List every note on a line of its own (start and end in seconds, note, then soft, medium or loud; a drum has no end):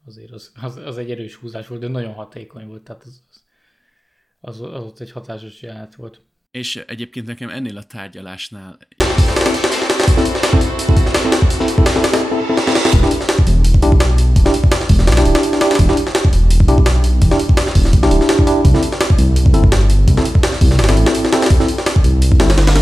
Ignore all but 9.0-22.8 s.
9.00 12.18 C4 medium
9.00 12.18 E4 medium
9.00 10.04 G4 medium
9.00 12.18 A4 medium
9.00 snare loud
9.00 open hi-hat medium
9.00 riser medium
9.00 shaker medium
9.10 snare soft
9.18 kick loud
9.18 open hi-hat medium
9.18 shaker medium
9.28 snare soft
9.36 snare medium
9.36 open hi-hat medium
9.36 shaker medium
9.41 snare medium
9.41 open hi-hat medium
9.46 9.53 C4 medium
9.46 9.53 E4 medium
9.46 9.53 A4 medium
9.46 snare medium
9.46 open hi-hat medium
9.54 open hi-hat medium
9.64 snare loud
9.71 snare loud
9.71 open hi-hat medium
9.71 shaker medium
9.82 snare soft
9.90 snare loud
9.90 open hi-hat medium
9.90 shaker medium
10.00 snare medium
10.00 closed hi-hat soft
10.00 open hi-hat medium
10.03 snare medium
10.03 open hi-hat medium
10.08 12.20 F#4 medium
10.08 kick loud
10.08 open hi-hat medium
10.08 shaker medium
10.17 10.24 C4 medium
10.17 10.24 E4 medium
10.17 10.24 A4 medium
10.17 snare soft
10.25 open hi-hat medium
10.25 shaker medium
10.35 snare soft
10.43 snare loud
10.43 open hi-hat medium
10.43 shaker medium
10.53 10.60 C4 medium
10.53 10.60 E4 medium
10.53 10.60 A4 loud
10.53 kick loud
10.61 open hi-hat medium
10.61 shaker medium
10.79 open hi-hat medium
10.79 shaker loud
10.89 10.96 C4 medium
10.89 10.96 E4 medium
10.89 10.96 A4 medium
10.89 kick medium
10.97 kick loud
10.97 open hi-hat medium
10.97 shaker medium
11.06 snare soft
11.06 closed hi-hat soft
11.14 snare loud
11.14 open hi-hat medium
11.14 shaker medium
11.25 11.32 C4 medium
11.25 11.32 E4 medium
11.25 11.32 A4 loud
11.32 snare loud
11.32 open hi-hat medium
11.32 shaker medium
11.42 kick medium
11.50 open hi-hat medium
11.50 shaker medium
11.60 11.67 C4 medium
11.60 11.67 E4 medium
11.60 11.67 A4 loud
11.60 snare soft
11.68 open hi-hat medium
11.68 shaker medium
11.78 11.85 C4 medium
11.78 11.85 E4 medium
11.78 11.85 A4 loud
11.78 kick medium
11.86 snare loud
11.86 open hi-hat medium
11.86 shaker medium
11.96 12.03 C4 medium
11.96 12.03 E4 medium
11.96 12.03 A4 loud
11.96 snare soft
12.04 snare loud
12.04 open hi-hat medium
12.04 shaker medium
12.13 12.21 C4 medium
12.13 12.21 E4 medium
12.13 12.20 A4 loud
12.13 snare loud
12.13 open hi-hat medium
12.22 reverse cymbal medium
12.31 12.38 C4 medium
12.31 12.39 E4 medium
12.31 12.38 A4 medium
12.49 12.56 C4 medium
12.49 12.56 E4 medium
12.49 12.56 A4 medium
12.57 snare medium
12.67 12.74 C4 medium
12.67 12.74 E4 medium
12.67 12.74 A4 loud
12.67 snare medium
12.75 snare medium
12.85 12.92 C4 medium
12.85 12.92 E4 medium
12.85 12.92 A4 loud
12.85 snare medium
12.93 13.02 E1 loud
12.93 kick loud
12.93 open hi-hat medium
13.03 13.10 D4 medium
13.03 13.10 E4 medium
13.03 13.10 G4 medium
13.03 snare soft
13.11 open hi-hat medium
13.21 snare soft
13.29 snare loud
13.29 open hi-hat medium
13.39 kick loud
13.47 13.81 E1 loud
13.47 open hi-hat medium
13.64 open hi-hat medium
13.74 kick medium
13.82 14.35 B1 loud
13.82 13.91 D4 medium
13.82 13.91 E4 medium
13.82 13.91 G4 loud
13.82 open hi-hat medium
13.92 kick loud
14.00 snare loud
14.00 open hi-hat medium
14.18 open hi-hat medium
14.36 14.45 E1 loud
14.36 kick loud
14.36 open hi-hat medium
14.46 14.53 D4 medium
14.46 14.53 E4 medium
14.46 14.53 G4 loud
14.46 snare medium
14.54 open hi-hat medium
14.64 kick loud
14.72 snare loud
14.72 open hi-hat medium
14.81 snare soft
14.89 15.09 E1 loud
14.89 kick medium
14.89 open hi-hat medium
14.99 snare soft
15.07 15.24 B1 medium
15.07 snare medium
15.07 open hi-hat medium
15.12 snare medium
15.12 open hi-hat medium
15.17 15.59 D4 loud
15.17 15.59 E4 medium
15.17 15.59 G4 loud
15.17 snare loud
15.17 open hi-hat medium
15.25 15.35 D1 medium
15.25 open hi-hat medium
15.35 snare loud
15.43 open hi-hat medium
15.53 snare soft
15.61 15.74 D4 medium
15.61 15.74 E4 medium
15.61 15.74 G4 loud
15.61 snare loud
15.61 open hi-hat medium
15.71 snare medium
15.71 open hi-hat medium
15.75 15.88 E1 loud
15.75 snare medium
15.75 open hi-hat medium
15.79 kick loud
15.79 open hi-hat medium
15.89 15.96 D4 medium
15.89 15.96 E4 medium
15.89 15.96 G4 loud
15.89 snare soft
15.97 open hi-hat medium
16.07 snare soft
16.15 snare loud
16.15 open hi-hat medium
16.25 kick loud
16.33 16.67 E1 loud
16.33 open hi-hat medium
16.50 open hi-hat medium
16.60 kick medium
16.68 17.21 B1 loud
16.68 16.77 D4 loud
16.68 16.77 E4 medium
16.68 16.77 G4 loud
16.68 open hi-hat medium
16.78 kick medium
16.86 snare loud
16.86 open hi-hat medium
17.04 open hi-hat medium
17.22 17.31 E1 loud
17.22 kick loud
17.22 open hi-hat medium
17.31 17.39 D4 medium
17.31 17.39 E4 medium
17.31 17.39 G4 loud
17.31 snare medium
17.39 open hi-hat medium
17.49 kick loud
17.57 snare loud
17.57 open hi-hat medium
17.67 snare soft
17.75 17.95 E1 loud
17.75 kick medium
17.75 open hi-hat medium
17.85 snare soft
17.93 18.10 B1 medium
17.93 kick loud
17.93 open hi-hat medium
18.03 18.45 D4 medium
18.03 18.45 E4 medium
18.03 18.45 G4 loud
18.03 snare medium
18.11 18.20 D1 medium
18.11 open hi-hat medium
18.21 snare soft
18.29 snare loud
18.29 open hi-hat medium
18.39 kick medium
18.47 18.60 D4 medium
18.47 18.60 E4 medium
18.47 18.60 G4 loud
18.47 open hi-hat medium
18.65 18.74 C2 loud
18.65 kick loud
18.65 open hi-hat medium
18.74 18.81 C4 medium
18.74 18.81 E4 medium
18.74 18.81 A4 medium
18.74 snare soft
18.83 open hi-hat medium
18.92 snare soft
19.01 snare loud
19.01 open hi-hat medium
19.10 kick loud
19.18 19.53 C2 loud
19.18 open hi-hat medium
19.36 open hi-hat medium
19.46 kick medium
19.54 20.06 G1 loud
19.54 19.62 C4 medium
19.54 19.62 E4 medium
19.54 19.62 A4 loud
19.54 open hi-hat medium
19.64 kick loud
19.72 snare loud
19.72 open hi-hat medium
19.90 open hi-hat medium
20.08 20.16 C2 loud
20.08 kick loud
20.08 open hi-hat medium
20.17 20.24 C4 medium
20.17 20.24 E4 medium
20.17 20.24 A4 loud
20.17 snare medium
20.25 open hi-hat medium
20.35 kick loud
20.43 snare loud
20.43 open hi-hat medium
20.53 snare soft
20.61 20.81 C2 loud
20.61 kick medium
20.61 open hi-hat medium
20.71 snare soft
20.79 20.95 G1 medium
20.79 snare medium
20.79 open hi-hat medium
20.84 snare medium
20.84 open hi-hat medium
20.89 21.31 C4 loud
20.89 21.31 E4 medium
20.89 21.31 A4 loud
20.89 snare loud
20.89 open hi-hat medium
20.97 21.06 A1 medium
20.97 open hi-hat medium
21.06 snare loud
21.15 open hi-hat medium
21.25 snare medium
21.33 21.46 C4 medium
21.33 21.46 E4 medium
21.33 21.46 A4 loud
21.33 snare loud
21.33 open hi-hat medium
21.42 snare medium
21.42 open hi-hat medium
21.46 snare medium
21.46 open hi-hat medium
21.50 21.59 C2 loud
21.50 kick loud
21.50 open hi-hat medium
21.60 21.67 C4 medium
21.60 21.67 E4 medium
21.60 21.67 A4 medium
21.60 snare soft
21.68 open hi-hat medium
21.78 snare soft
21.86 snare loud
21.86 open hi-hat medium
21.96 kick loud
22.04 22.39 C2 loud
22.04 open hi-hat medium
22.22 open hi-hat medium
22.32 kick loud
22.40 22.82 G1 loud
22.40 22.48 C4 loud
22.40 22.48 E4 medium
22.40 22.48 A4 loud
22.40 snare loud
22.40 open hi-hat medium
22.50 snare loud
22.50 open hi-hat medium
22.58 snare loud
22.58 open hi-hat medium
22.67 snare loud
22.67 open hi-hat medium
22.76 snare loud
22.76 open hi-hat medium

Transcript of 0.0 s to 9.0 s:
Azért az, az, az egy erős húzás volt, de nagyon hatékony volt, tehát az, az, az, az ott egy hatásos jelenet volt. És egyébként nekem ennél a tárgyalásnál